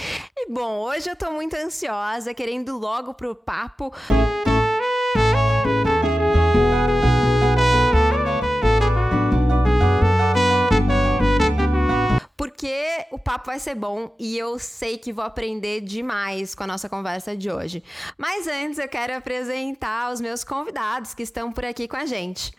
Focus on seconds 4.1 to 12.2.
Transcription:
4.10 upright bass A1, nylon-string guitar A3 C#4 E4, trumpet G#4, cavaquinho A4 C#5 E5
4.45 upright bass A1, nylon-string guitar A3 C#4 E4, cavaquinho A4 C#5 E5, trumpet A4
4.80 trumpet B4
5.14 upright bass A1, nylon-string guitar A3, cavaquinho A4 C#5 E5 G#5, trumpet A4
5.33 trumpet C#5, cavaquinho C#5 E5 G#5
5.47 cavaquinho A4 C#5 E5 G#5
5.64 upright bass A1, nylon-string guitar C#4 E4 G#4, trumpet B4, muted cavaquinho stroke
5.84 upright bass E2, nylon-string guitar E3, cavaquinho A4 C#5 E5 G#5, trumpet A4
6.02 nylon-string guitar C#4 E4 G#4, trumpet G#4, cavaquinho C#5 E5 G#5
6.18 trumpet G#4
6.33 upright bass E2, cavaquinho C#5 E5 G#5
6.53 upright bass E1, nylon-string guitar E3 B3 F#4 G#4, cavaquinho E4 G#4 B4 F#5
6.72 cavaquinho G#4 B4 F#5
6.87 trumpet G#4, muted cavaquinho stroke
7.02 upright bass B1, nylon-string guitar B3 F#4 G#4, cavaquinho G#4 B4 F#5
7.23 upright bass B1, nylon-string guitar B2
7.41 nylon-string guitar B3 F#4 G#4, cavaquinho G#4 B4 F#5
7.56 cavaquinho E4 G#4 B4 F#5, trumpet B4
7.72 nylon-string guitar B3 F4 A4, cavaquinho G#4 B4 F#5
7.93 upright bass D2, nylon-string guitar D3, cavaquinho F4 A4 B4 D5, trumpet A4
8.11 cavaquinho A4 B4 D5, trumpet C#5
8.17 trumpet D5
8.24 cavaquinho F4 A4 B4 D5, trumpet C#5
8.41 upright bass D2, trumpet B4, muted cavaquinho stroke
8.61 upright bass A1, nylon-string guitar A2 B3 F4 A4, cavaquinho F4 A4 B4 D5, trumpet A4
8.80 trumpet G#4, cavaquinho A4 B4 D5
8.95 trumpet F#4
9.11 upright bass A1, nylon-string guitar F#3 B3 D4, cavaquinho A4 B4 D5
9.30 upright bass B1, nylon-string guitar B2, cavaquinho D4 B4 D5 F#5
9.49 cavaquinho B4 D5 F#5
9.65 nylon-string guitar F#3 B3 D4, trumpet G#4, muted cavaquinho stroke
9.81 upright bass F#2, cavaquinho B4 D5 F#5
10.01 nylon-string guitar F#2, upright bass F#2, trumpet A4
10.19 cavaquinho B4 D5 F#5
10.34 nylon-string guitar F#3 B3 D4, cavaquinho D4 B4 D5 F#5, trumpet B4
10.50 cavaquinho B4 D5 F#5
10.70 upright bass G1, nylon-string guitar G2 F#3 B3 D4, cavaquinho D4 G4 B4 F#5, trumpet A4
10.88 cavaquinho G4 B4 F#5, trumpet C#5
11.03 cavaquinho D4 G4 B4 F#5
11.20 upright bass G1, nylon-string guitar F#3 B3 D4, trumpet B4, muted cavaquinho stroke
11.39 upright bass D2, nylon-string guitar D3, cavaquinho D4 G4 B4 F#5, trumpet A4
11.58 nylon-string guitar B3 D4, trumpet G4, cavaquinho G4 B4 F#5
11.73 trumpet F#4
11.89 upright bass A1, cavaquinho G4 B4 F#5
12.09 upright bass B1, nylon-string guitar B2 F#3 A3 D#4, cavaquinho D#4 A4 B4 D#5

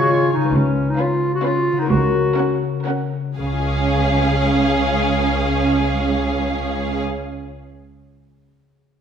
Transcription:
Already playing: bassoon C#3, harp C#3 G#3 F4 G#4 C#5 F5, french horn section G#3 F4, oboe C#5, flute section C#6
0.00 clarinet F#4, harp C#6
0.10 clarinet F4, harp G#5
0.21 harp C#5
0.32 harp C#3 F4, clarinet D#4
0.40 harp G#3 F4
0.45 harp B4
0.50 harp C#5
0.55 double bass section C#2, cello section C#2, clarinet C#4
0.90 clarinet D#4
0.99 viola section C#4, clarinet F4, violin section B4 F5
1.34 clarinet F#4
1.44 viola section C#4, clarinet F4, violin section B4 F5
1.72 harp C#3
1.77 clarinet D#4, harp F#4
1.81 harp A#4
1.86 clarinet F#4, harp C#5
1.90 cello section C#2, double bass section C#2
2.37 viola section C#4, violin section A#4 F#5
2.86 viola section C#4, violin section A#4 F#5
3.39 double bass section C#2, cello section C#2, harp C#3, clarinet C#4, viola section C#4, violin section G#4 F5
3.46 harp C#4
3.53 harp F4
3.60 harp G#4
3.67 harp C#5
3.74 harp G#5

